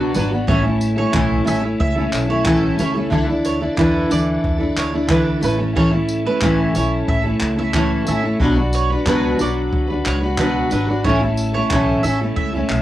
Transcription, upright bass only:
0.16 G#1
0.48 A1
1.14 B1
1.48 A1
1.80 C#2
2.14 B1
2.80 C#2
3.12 D2
3.78 E2
4.12 D2
4.44 E2
4.77 D2
5.43 A1
6.42 A1
6.76 B1
7.08 A1
7.42 C#2
8.08 A1
8.40 B1
9.06 C#2
9.41 B1
9.73 D2
10.06 C#2
10.72 G#1
11.05 A1
11.71 B1
12.04 A1
12.37 C#2
12.70 B1

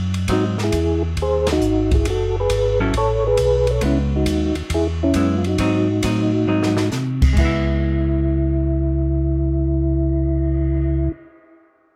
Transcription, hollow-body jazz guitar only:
0.29 F#3 C4 D#4
2.80 F#3 C#4 E4 A4
3.81 G#3 B3
5.15 G#3 B3 E4
5.59 F#3 C4 D#4
6.03 F#3 C4 D#4
6.47 F#3 C4 D#4
7.33 G#3
7.40 B3
7.45 E4

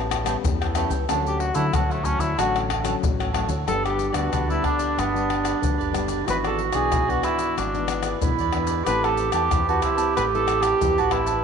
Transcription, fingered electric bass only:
Already playing: A1
0.44 E2
0.90 C#2
1.09 D2
1.55 D3
1.73 D2
2.19 D2
2.38 A1
3.03 A1
3.48 D2
3.67 G1
4.14 D2
4.33 D2
4.98 G1
5.63 D2
5.80 F#1
6.28 G#1
6.74 B1
6.93 B1
7.58 G#1
8.23 B1
8.40 E2
8.88 A1
9.33 E2
9.52 E2
10.17 A1
10.82 E2
11.00 A1

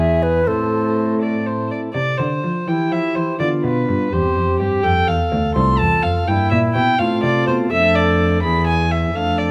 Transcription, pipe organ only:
Already playing: E2 B3 E4 G#4
0.44 C4 E4 A4
0.48 A2
1.95 C3
2.19 D3
2.42 F3
2.67 E3 E4 G4
2.91 F3
3.15 E3
3.39 D3 B3 D4 F4
3.63 B2
3.87 G2
4.12 E2 C4 G4
4.36 F2
4.60 G2
4.83 F2
5.07 E2
5.32 D2
5.55 C2 A3 C4 F4
5.80 E2
6.03 F2
6.27 G2 A#3 E4
6.52 A#2
6.75 B2
6.99 A2 A3 C4 A4
7.23 C3
7.46 B2
7.70 F2 A3 D4 A4
8.43 E2 B3 E4 G#4
9.14 F2 A3 D4 A4

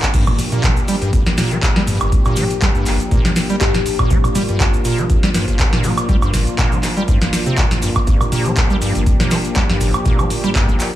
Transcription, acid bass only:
0.14 G2
0.27 G1
0.52 A#2
0.63 G3
0.88 G3
1.02 G2
1.13 G1
1.38 A#2
1.51 G3
1.76 G3
1.87 G2
2.01 G1
2.26 A#2
2.37 G3
2.62 G3
2.75 G2
2.87 G1
3.11 A#2
3.25 G3
3.50 G3
3.61 G2
3.74 G1
3.99 A#2
4.10 G3
4.35 G3
4.49 G2
4.60 G1
4.85 A#2
4.98 G3
5.23 G3
5.35 G2
5.48 G1
5.73 A#2
5.84 G3
6.09 G3
6.22 G2
6.34 G1
6.59 A#2
6.72 G3
6.97 G3
7.08 G2
7.22 G1
7.46 C3
7.58 A#2
7.82 G2
7.96 G2
8.07 G1
8.32 A#2
8.45 G3
8.70 G3
8.82 G2
8.95 G1
9.20 A#2
9.31 G3
9.56 G3
9.70 G2
9.81 G1
10.06 A#2
10.19 G3
10.44 G3
10.55 G2
10.69 G1

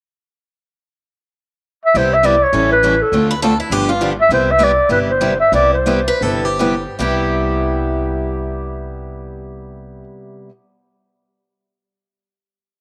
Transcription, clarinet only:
1.85 E5
1.97 C5
2.14 E5
2.26 D5
2.43 C#5
2.72 B4
3.02 A4
4.21 E5
4.33 C5
4.51 E5
4.63 D5
4.92 B4
5.10 C5
5.40 E5
5.54 D5
5.74 C5

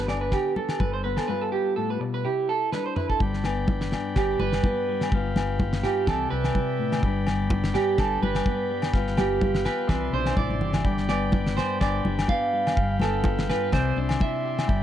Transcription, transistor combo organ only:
3.21 D5 G5 B5
5.13 F5 G5
6.10 D5 E5 G5
7.03 G5 B5
8.93 F5 G5
9.87 D5 E5 C6
10.84 G5 B5
12.76 F5
13.72 D5 E5 C6
14.67 G5 B5

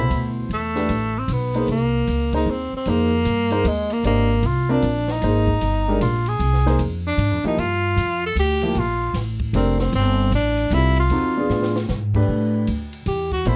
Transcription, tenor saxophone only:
Already playing: E4
0.54 A3
1.19 C4
1.33 B3
1.71 A#3
2.36 D#4
2.51 C4
2.77 C4
2.89 A#3
3.68 G#3
3.93 A#3
4.06 A#3
4.46 F4
4.71 D4
5.11 D#4
6.02 F4
6.28 G#4
7.07 D4
7.47 D#4
7.60 F4
8.26 A4
8.39 G4
8.79 F4
9.55 C4
9.80 C4
9.95 C4
10.35 D4
10.74 E4
11.00 F4
13.08 G4
13.33 F#4
13.48 E4

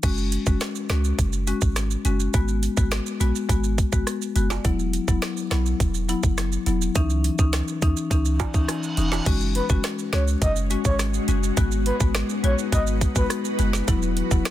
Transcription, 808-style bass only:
0.03 F#1
0.47 F#1
0.90 C#2
1.19 F#1
1.62 G#1
2.05 F#1
2.34 G#1
2.77 G#1
3.20 A#1
3.49 G#1
3.93 G#1
4.36 F#1
4.65 E1
5.08 E1
5.51 B1
5.80 E1
6.23 F#1
6.67 E1
6.96 C#2
7.39 C#2
7.82 D#2
8.11 C#2
8.54 C#2
8.98 E1
9.26 F#1
9.70 F#1
10.13 C#2
10.42 F#1
10.85 G#1
11.28 F#1
11.57 G#1
12.01 G#1
12.44 A#1
12.72 G#1
13.16 G#1
13.59 F#1
13.88 E1
14.31 E1

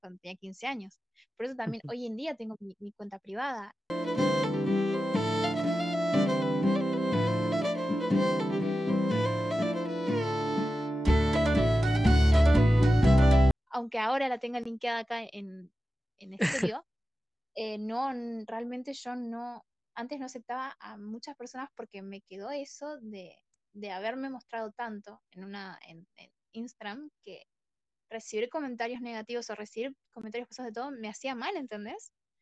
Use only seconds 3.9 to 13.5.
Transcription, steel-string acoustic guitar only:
Already playing: F3 A3 D4 E4
4.17 D2 D3 E3 G3 C4 E4
4.65 E3 G3 C4 E4
5.13 D2 A2 F3 A3 D4 E4
5.63 F3 A3 D4 E4
6.12 D2 D3 E3 G3 C4 E4
6.61 E3 G3 C4 E4
7.12 D2 A2 F3 A3 D4 E4
7.61 F3 A3 D4 E4
7.88 F3 A3 D4 E4
8.10 D2 D3 E3 G3 C4 E4
8.60 E3 G3 C4 E4
8.87 E3 G3 C4 E4
9.09 D2 A2 F3 A3 D4 E4
9.58 F3 A3 D4 E4
10.08 D2 A2 D3 A3 D4 F4
10.56 D3 A3 D4 F4
11.06 D2 A2 D3 A3 D4 F#4
11.55 D3 A3 D4 F#4
12.04 D2 A2 D3 A3 D4 F#4
12.53 D3 A3 D4 F#4
12.80 D3 A3 D4 F#4
13.02 C3 E3 G3 C4 G4

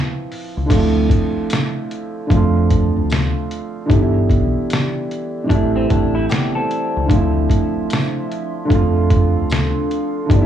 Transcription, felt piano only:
Already playing: F3 C4 E4 B4 G5
0.66 D3 F3
0.71 A3 C4
0.76 E4
2.27 D3 F3
2.32 A3 C4
2.37 F4
3.86 D3 E3
3.90 G3 B3
3.95 D#4
4.02 E4
5.44 C3 E3
5.49 G3 A3
5.54 E4
7.06 D3 F3
7.11 A3 C4
7.15 E4
8.65 D3 F3
8.70 A3 C4
8.75 F4
10.26 D3 E3
10.31 G3 B3
10.35 D4
10.42 E4

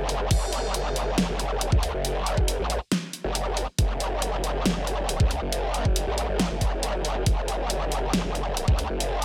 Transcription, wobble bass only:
Already playing: F#1
0.31 F#1
1.18 F#1
1.29 F#1
1.72 C#2
1.94 F#1
2.59 A1
3.24 F#1
3.79 F#1
4.65 F#1
4.76 F#1
5.20 C#2
5.42 F#1
6.07 A1
6.29 G1
6.50 F#1
7.26 F#1
8.13 F#1
8.24 F#1
8.68 C#2
8.90 F#1

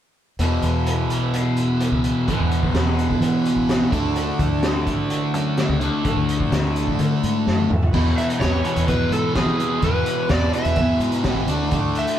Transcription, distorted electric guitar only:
0.39 E2 B2 E3
2.27 E2 B2 E3
3.91 D3 A3 D4
5.80 D3 A3 D4
7.93 E2 B2 E3
8.40 E2 B2 E3
8.63 B2 E3
8.87 E2 B2 E3
9.35 E2 B2 E3
9.58 B2 E3
9.81 E2 B2 E3
10.29 E2 B2 E3
10.53 B2 E3
10.78 E2 B2 E3
11.25 E2 B2 E3
11.48 D3 A3 D4
11.71 D3 A3 D4

